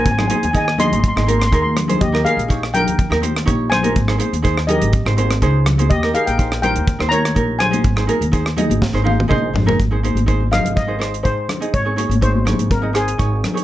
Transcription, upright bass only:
X:1
M:4/4
L:1/16
Q:1/4=123
K:Ab
V:1 name="Upright bass" clef=bass
A,,,2 z E,,4 A,,,2 A,,,3 E,,4 | E,,2 z B,,,4 E,,2 E,,3 B,,,4 | A,,,2 z E,,4 A,,,2 A,,,3 D,,4 | E,,2 z B,,,4 E,,2 E,,3 B,,,4 |
A,,,2 z E,,4 A,,,2 A,,,3 B,,,2 A,,,2 | A,,,3 A,,,4 A,,,4- A,,, A,,2 z2 | A,,,3 A,,,4 A,,,4- A,,, A,,,2 z2 |]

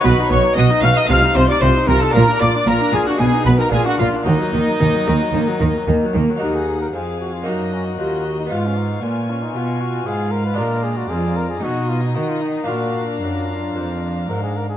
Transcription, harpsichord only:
X:1
M:4/4
L:1/8
Q:1/4=114
K:Ebm
V:1 name="Harpsichord"
[=B,^D^F]4 [=A,E=F]4 | [B,=DF]4 E2 [B,DF]2 | [B,EG]8 | [B,EG]4 [B,EG]4 |
[CEF]8 | [A,=DF]4 ^D4 | [B,=DF]8 |]
V:2 name="Harpsichord" clef=bass
=B,, B,, B,, B,, =C, C, C, C, | B,, B,, B,, B,, C, C, B,, B,, | E, E, E, E, E, E, E, E, | E,,2 F,,2 G,,2 E,,2 |
A,,2 B,,2 C,2 A,,2 | B,,2 F,,2 =B,,2 ^D,2 | B,,2 G,,2 F,,2 A,,2 |]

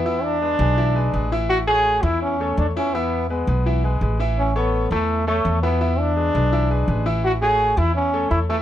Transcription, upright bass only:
X:1
M:4/4
L:1/8
Q:1/4=167
K:A
V:1 name="Upright bass" clef=bass
E,,3 B,,,3 A,,,2- | A,,,3 E,,3 E,,2- | E,,3 B,,,3 A,,,2- | A,,,3 E,,3 E,,2- |
E,,3 B,,,3 A,,,2- | A,,,3 E,,3 E,,2 |]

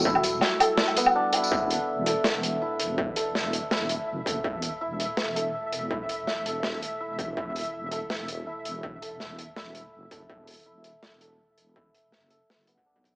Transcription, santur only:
X:1
M:4/4
L:1/8
Q:"Swing 16ths" 1/4=164
K:Em
V:1 name="Santur"
E z2 A2 B, D E | E z2 A3 E z | z A3 E z2 A- | A2 E z2 A3 |
E z2 A3 E z | E z2 A3 E z | z A3 E z2 A- | A2 E z2 A3 |
E z2 A2 B, D E |]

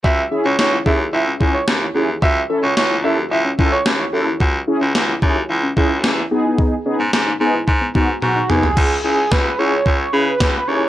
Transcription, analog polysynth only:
X:1
M:4/4
L:1/8
Q:1/4=110
K:C#m
V:1 name="Analog polysynth"
z [CEG] z [CEG] z [CEG] z [CEG] | z [CEA] z [CEA] z [CEA] z [CEA] | z [CEG] z [CEG] z [CEG] z [B,DG]- | [B,DG] [B,DG] z [B,DG] z [B,DF] z [B,DG] |
z [CEG] z [CEG] z [CEG] z [CEG] |]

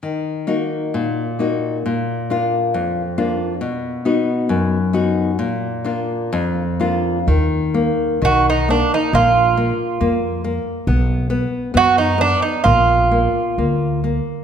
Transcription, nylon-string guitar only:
X:1
M:2/4
L:1/8
Q:1/4=66
K:Ebm
V:1 name="Nylon-string guitar"
E, [B,EG] B,, [B,EG] | B,, [B,=DF] F,, [B,DF] | =B,, [=B,^D^F] ^F,, [B,DF] | B,, [B,=DF] F,, [B,DF] |
E, B, E, B, | B, B, B, B, | =B, B, B, B, | B, B, B, B, |]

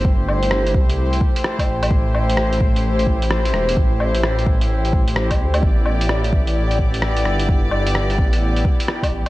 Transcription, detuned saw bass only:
X:1
M:4/4
L:1/8
Q:"Swing 16ths" 1/4=129
K:Am
V:1 name="Detuned saw bass" clef=bass
G,,,3 C,,2 z2 A,,,- | A,,, A,,,6 E,,, | A,,,6- A,,, D,, | A,,,6- A,,, G,,,- |
G,,,3 A,,,2 z2 A,,, |]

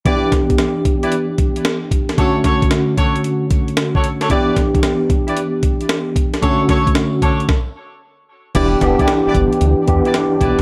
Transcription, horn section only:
X:1
M:4/4
L:1/16
Q:"Swing 16ths" 1/4=113
K:Edor
V:1 name="Horn section"
[EGBd]2 z4 z [EGBd] z8 | [DFAc] z [DFAc] z3 [DFAc] z6 [DFAc] z [DFAc] | [EGBd]2 z4 z [EGBd] z8 | [DFAc] z [DFAc] z3 [DFAc] z8 z |
[EGBd] z2 [EGBd] z [EGBd] z4 z [EGBd] z2 [EGBd] z |]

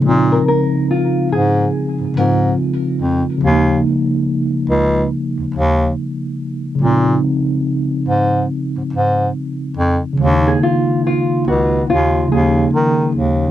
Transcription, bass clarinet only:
X:1
M:4/4
L:1/16
Q:"Swing 16ths" 1/4=71
K:Bbm
V:1 name="Bass clarinet" clef=bass
B,,2 z4 A,,2 z A,, A,,2 z2 F,, z | E,,2 z4 D,,2 z E,, E,,2 z4 | B,,2 z4 A,,2 z A,, A,,2 z2 F,, z | E,,2 z4 D,,2 E,,2 E,,2 E,2 E,,2 |]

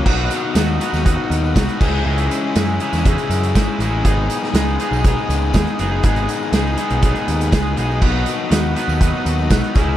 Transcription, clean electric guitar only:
X:1
M:4/4
L:1/8
Q:1/4=121
K:B
V:1 name="Clean electric guitar" clef=bass
[B,,F,B,DF]2 [B,,F,B,DF] [B,,F,B,DF] [B,,F,B,DF]2 [B,,F,B,DF] [C,E,G,DE] | [C,E,G,DE]2 [C,E,G,DE] [C,E,G,DE] [C,E,G,DE]2 [C,E,G,DE] [C,E,G,DE] | [G,,D,G,B,DG]2 [G,,D,G,B,DG] [G,,D,G,B,DG] [G,,D,G,B,DG]2 [G,,D,G,B,DG] [G,,D,G,B,DG] | [G,,D,G,B,DG]2 [G,,D,G,B,DG] [G,,D,G,B,DG] [G,,D,G,B,DG]2 [G,,D,G,B,DG] [G,,D,G,B,DG] |
[B,,D,F,B,DB]2 [B,,D,F,B,DB] [B,,D,F,B,DB] [B,,D,F,B,DB]2 [B,,D,F,B,DB] [C,G,CDE] |]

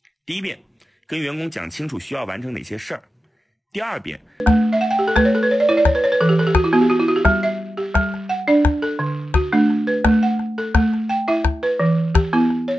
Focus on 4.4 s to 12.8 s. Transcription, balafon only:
X:1
M:4/4
L:1/16
Q:1/4=86
K:Amix
V:1 name="Balafon"
B z/2 e/2 f/2 g/2 G/2 A/2 B/2 c/2 A/2 B/2 c/2 d/2 c/2 d/2 c/2 B/2 c/2 B/2 A/2 G/2 A/2 G/2 F/2 E/2 F/2 G/2 F/2 E/2 F/2 G/2- | G/2 z/2 e2 G3 f d2 A3 F D2 B- | B f2 A3 g e2 B3 G E2 c |]
V:2 name="Balafon"
A,2 z2 A,2 z E z2 E,2 z B,2 z | G,2 z2 G,2 z D z2 D,2 z A,2 z | A,2 z2 A,2 z E z2 E,2 z B,2 z |]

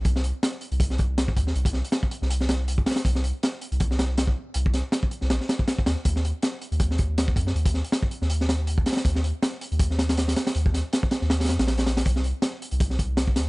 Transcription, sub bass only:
X:1
M:4/4
L:1/16
Q:"Swing 16ths" 1/4=160
K:Cm
V:1 name="Sub bass" clef=bass
C,,3 z4 C,,6- C,, E,,2 | C,,3 z4 C,,6- C,, z2 | C,,3 z4 C,,6- C,, z2 | C,,3 z4 C,, B,,, z4 z E,, z |
E,,3 z4 E,,6- E,, _G,,2 | E,,3 z4 E,,6- E,, z2 | E,,3 z4 E,,6- E,, z2 | E,,3 z4 E,,3 F,, B,,,4- B,,, |
C,,3 z4 C,,6- C,, E,,2 |]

